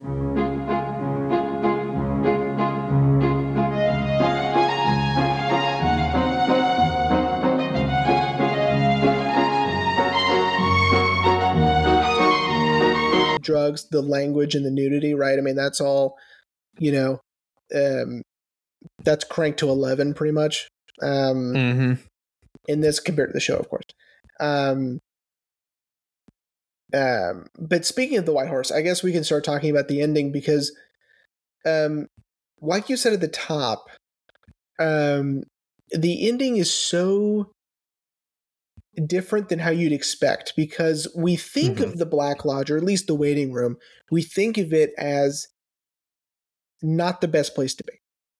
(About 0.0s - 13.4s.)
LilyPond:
<<
  \new Staff \with { instrumentName = "Violin section" } { \time 3/4 \key des \major \tempo 4 = 187 r4 aes'4 aes'4 | r4 aes'4 aes'4 | r4 aes'4 aes'4 | r4 aes'4 aes'8 ees''8 |
f''8 ees''8 f''8 ges''8 aes''8 bes''8 | aes''4. f''8 bes''8 aes''8 | ges''8 f''8 ges''2~ | ges''2 r8 ees''8 |
f''8 ges''8 aes''8 ges''8 f''8 ees''8 | f''4. aes''8 bes''8 aes''8 | bes''4. c'''8 bes''4 | des'''2 bes''8 ges''8 |
\key ees \dorian ges''4. ees'''8 des'''8 c'''8 | bes''4. des'''8 c'''8 bes''8 | }
  \new Staff \with { instrumentName = "Harp" } { \time 3/4 \key des \major des8 des'8 aes8 f'8 aes'8 aes8 | des8 des'8 aes8 f'8 aes'8 aes8 | des8 des'8 aes8 f'8 aes'8 aes8 | des8 des'8 aes8 f'8 aes'8 aes8 |
des8 des'8 aes'8 des''8 f''8 des''8 | des8 des'8 aes'8 des''8 f''8 des''8 | ees8 c'8 c''8 ges'8 ges''8 c''8 | ees8 c'8 c''8 ges'8 ges''8 c''8 |
des8 aes8 des''8 aes'8 aes''8 aes'8 | des8 aes8 des''8 aes'8 aes''8 aes'8 | ges,8 bes8 des''8 bes'8 ges''8 bes'8 | ges,8 bes8 des''8 bes'8 ges''8 bes'8 |
\key ees \dorian ees8 bes8 ees''8 bes'8 ges''8 bes'8 | ees8 bes8 ees''8 bes'8 ges''8 bes'8 | }
  \new Staff \with { instrumentName = "Violin section" } { \time 3/4 \key des \major r4 f'4 f'4 | r4 f'4 f'4 | r4 f'4 f'4 | r4 f'4 f'4 |
r4 <f' aes'>4 <f' aes'>4 | r4 <f' aes'>4 <f' aes'>4 | r4 <ees' c''>4 <ees' c''>4 | r4 <ees' c''>4 <ees' c''>4 |
r4 <f' aes'>4 <f' aes'>4 | r4 <f' aes'>4 <f' aes'>4 | r4 <ges' bes'>4 <ges' bes'>4 | r4 <ges' bes'>4 <ges' bes'>4 |
\key ees \dorian r4 <ges' bes'>4 <ges' bes'>4 | r4 <ges' bes'>4 <ges' bes'>4 | }
  \new Staff \with { instrumentName = "Viola section" } { \clef bass \time 3/4 \key des \major r4 aes4 aes4 | r4 aes4 aes4 | r4 aes4 aes4 | r4 aes4 aes4 |
r4 <f des'>4 <f des'>4 | r4 <f des'>4 <f des'>4 | r4 <ges c'>4 <ges c'>4 | r4 <ges c'>4 <ges c'>4 |
r4 <aes des'>4 <aes des'>4 | r4 <aes des'>4 <aes des'>4 | r4 <ges des'>4 <ges des'>4 | r4 <ges des'>4 <ges des'>4 |
\key ees \dorian r4 <ges ees'>4 <ges ees'>4 | r4 <ges ees'>4 <ges ees'>4 | }
  \new Staff \with { instrumentName = "Cello section" } { \clef bass \time 3/4 \key des \major des4 r2 | des4 r2 | des4 r2 | des4 r2 |
des,4 r2 | des,4 r2 | ees,4 r2 | ees,4 r2 |
des,4 r2 | des,4 r2 | ges,4 r2 | ges,4 r2 |
\key ees \dorian ees,4 r2 | ees,4 r2 | }
  \new Staff \with { instrumentName = "Double bass section" } { \clef bass \time 3/4 \key des \major des,4 r2 | des,4 r2 | des,4 r2 | des,4 r2 |
des,4 r2 | des,4 r2 | ees,4 r2 | ees,4 r2 |
des,4 r2 | des,4 r2 | ges,,4 r2 | ges,,4 r2 |
\key ees \dorian ees,4 r2 | ees,4 r2 | }
>>